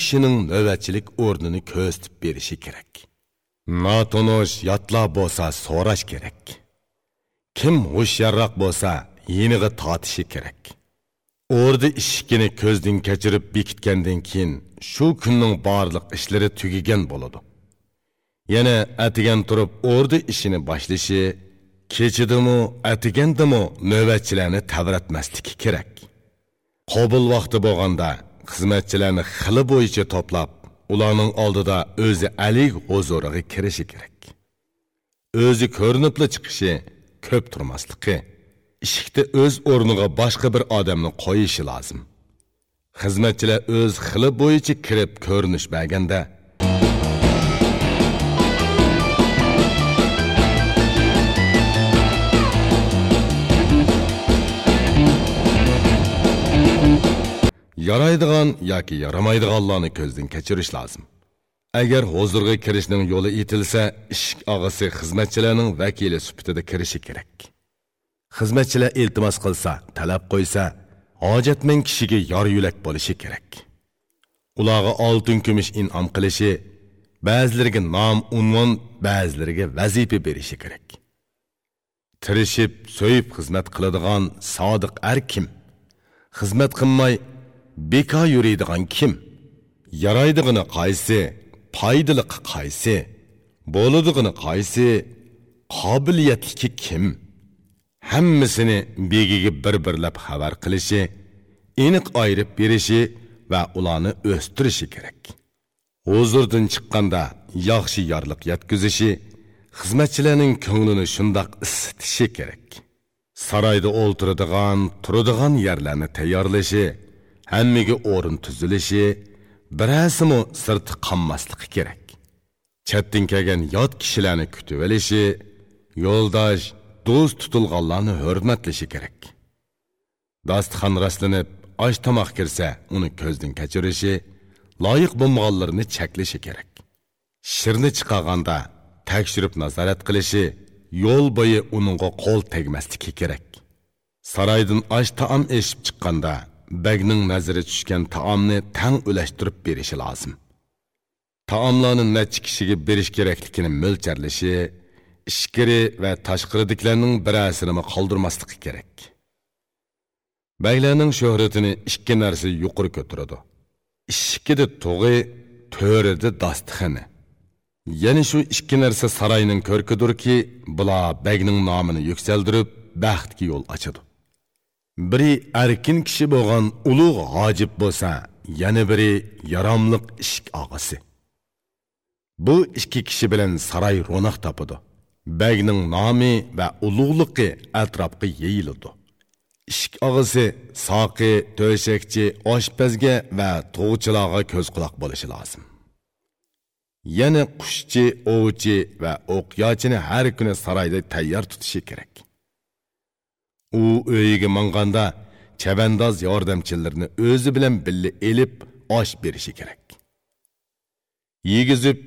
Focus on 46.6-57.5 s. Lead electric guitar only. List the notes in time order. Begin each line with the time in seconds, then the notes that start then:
48.38 B4
48.57 G4
48.78 B4
48.99 D5
49.20 B4
49.42 D5
49.62 E5
49.81 D5
50.01 E5
50.17 G5
50.42 E5
50.59 G5
50.81 A5
50.98 G5
51.19 A5
51.37 B5
51.59 A5
51.76 A5
51.96 E5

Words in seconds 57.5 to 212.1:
yaraydigan yoki yaramaydiganlarni ko'zdan kechirish lozim. Agar huzurga kirishning yo'li etilsa eshik og'asi xizmatchilarning vakili sifatida kirishi kerak. Xizmatchilar iltimos qilsa talab qo'ysa hojatmand kishiga yor yo'lak bo'lishi kerak. Ularga oltin kumush in'om qilishi ba'zilariga nom unvon ba'zilariga vazifa berishi kerak. Tirishib so'yib xizmat qiladigan sodiq ar kim? Xizmat qilmay bekor yuradigan kim? Yaraydig'ini qaysi foydali qaysi bo'ladig'ini qaysi qobiliyatliki kim? Hammasini begiga bir birlab xabar qilishi aniq ayirib berishi va ularni o'stirishi kerak. Huzurdan chiqqanda yaxshi yorliq yetkazishi xizmatchilarning ko'nglini shundoq isitishi kerak. Saroyda o'ltiradigan turadigan yerlarni tayyorlashi hammaga o'rin tuzilishi birasimi sirti qonmasligi kerak. Chatdan kelgan yot kishilarni kutib olishi yo'ldosh do'st tutilganlarni hurmatlashi kerak. Dasturxon rastlanib osh tomoq kirsa uni ko'zdan kechirishi loyiq bo'lmaganlarni cheklashi kerak. Shirni chiqarganda tekshirib nazorat qilishi yo'l bo'yi uningga qo'l tegmasligi kerak. Saroydan osh taom eshib chiqqanda bagning nazari tushgan taomni tang ulashtirib berishi lozim. Taomlarni necha kishiga berish kerakligini mo'lcharlashi ichkari va tashqiridagilarning birasini qoldirmasligi kerak. Baylarning shuhratini ikki narsa yuqori ko'taradi. Ishkida tug'i to'rida dasturxoni yana shu ikki narsa saroyning ko'rkidurki bular bagning nomini yuksaldirib baxtga yo'l ochadi. Biri erkin kishi bo'lgan ulug' hojib bo'lsa yana biri yaromliq ishk og'asi bu ikki kishi bilan saroy ro'naq topadi. Bagning nomi va ulug'liqi atrofga yeyiladi. Ishik og'isi soqi to'shakchi oshpazga va tug'chilarga ko'z quloq bo'lishi lozim. Yana qushchi ovchi va o'qyochini har kuni saroyda tayyor tutishi kerak. U uyiga manganda chavandoz yordamchilarni o'zi bilan birga elib osh berishi kerak. Yegizib